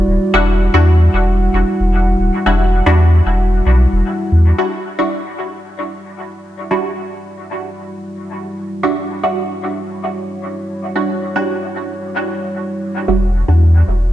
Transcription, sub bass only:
0.07 D1
0.34 E1
0.74 E2
1.13 E1
1.53 E1
1.80 E1
2.19 D1
2.46 E1
2.86 E2
3.26 E1
3.66 B1
3.92 E1
4.32 E2
13.08 E1
13.48 E2
13.88 E1

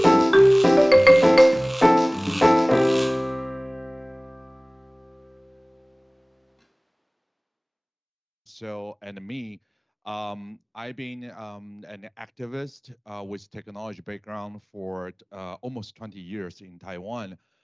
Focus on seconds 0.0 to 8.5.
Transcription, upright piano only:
0.04 C4 E4 A4
0.64 C4 E4 G4
1.22 C4 E4 A4
1.81 C4 E4 A4
2.41 C4 E4 A4
2.69 C4 E4
2.73 G4

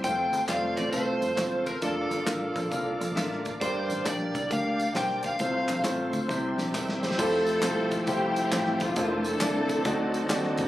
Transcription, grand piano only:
0.05 A3 C4 F4 C5
0.50 A3 C4 F4 D5
0.93 A3 C4 F4 A4
1.36 A3 C4 F4 C5
1.82 A#3 D4 F4 D5
2.26 A#3 D4 F4 A#4
2.71 A#3 D4 F4 A#4
3.16 A#3 D4 F4 E5
3.60 G2 A#3 D4 G4 D5
4.05 A#3 D4 G4 D5
4.50 A#3 D4 G4 A#4
4.95 A#3 D4 G4 C5
5.40 C3 A3 C4 F4 C5
5.84 A3 C4 F4 C5
6.28 C3 G3 C4 E4 C5
6.74 A#4 E5
7.03 G4 C5
7.19 A3 E4 F4 G4 C5
7.63 A3 E4 F4 G4 C5
8.08 A3 E4 F4 G4 C5
8.53 A3 E4 F4 G4 C5
8.97 A#3 D4 E4 A4 C5
9.41 A#3 D4 E4 A4 D5
9.85 D3 C4 D#4 F#4 A4 D5
10.30 C4 D#4 F#4 A4 D5

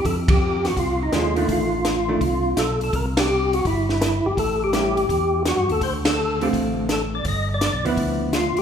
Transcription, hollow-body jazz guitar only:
1.12 D3 G#3 C#4
1.36 D#3 A3 D4
2.09 D#3 A3 D4
4.73 G3 C#4 E4
6.42 D3 A3 C4 F4
7.85 F3 B3 E4

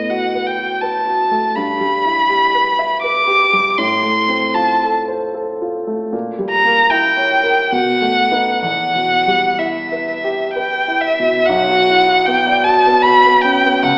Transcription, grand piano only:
Already playing: A2 A3 B3
0.10 F#4
0.35 B4
0.58 F#4
0.82 B4
1.06 F#4
1.31 A3
1.56 G2
1.80 G3
2.05 E4
2.29 G4
2.55 B4
2.79 E5
3.04 B4
3.27 G4
3.53 G3
3.78 A2
4.03 A3
4.29 C4
4.55 F4
4.83 A4
5.08 C5
5.34 A4
5.62 F4
5.87 A3
6.13 A#2
6.39 G3
6.65 A#3
6.91 E4
7.17 C#5
7.43 A#4
7.72 B2
8.01 A3
8.32 D#4 B4
8.63 E2
8.95 B2
9.27 G3
9.59 E4
9.92 B4
10.24 G4
10.56 B4
10.88 E4
11.19 B2
11.49 B1
11.69 F#4
11.89 E4
12.08 F#4
12.27 B3
12.47 D5
12.66 F#4
12.86 B3
13.06 F#4
13.25 B3
13.44 C#4
13.65 B3
13.83 C#2

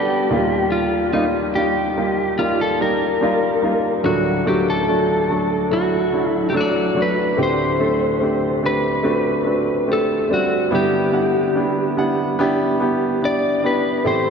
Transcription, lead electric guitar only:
Already playing: G4
0.72 F4
1.13 D#4
1.55 G4
2.39 F4
2.61 A4
2.82 A#4
4.06 F#4
4.48 G4
4.70 A4
5.73 F#4
6.29 E4
6.50 G4
6.57 F#4 D5
7.02 B4
7.43 C5
8.66 B4
9.93 A4
10.34 F#4
10.75 G4
13.25 D5
13.66 B4
14.07 C5

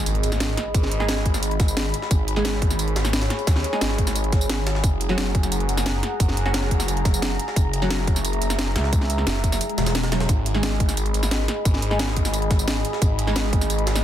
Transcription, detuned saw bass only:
Already playing: G#1
0.23 G#1
0.75 G#1
1.60 G#1
2.11 G#1
2.96 G#1
3.47 D#2
3.81 G#1
4.84 F#1
5.69 F#1
6.20 F#1
7.05 F#1
7.56 F#1
8.42 F#1
9.27 F#1
10.29 G#1
11.14 G#1
11.65 G#1
12.51 G#1
13.02 G#1
13.87 G#1

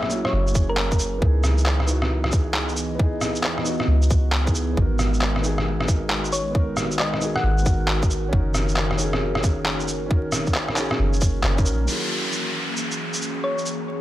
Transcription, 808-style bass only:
Already playing: A#1
0.33 F#1
1.22 C#2
3.36 E2
3.88 C#2
4.77 G#1
6.91 B1
7.44 G#1
8.33 F#1
10.47 A#1
10.99 F#1
11.44 F#1
11.66 A#1

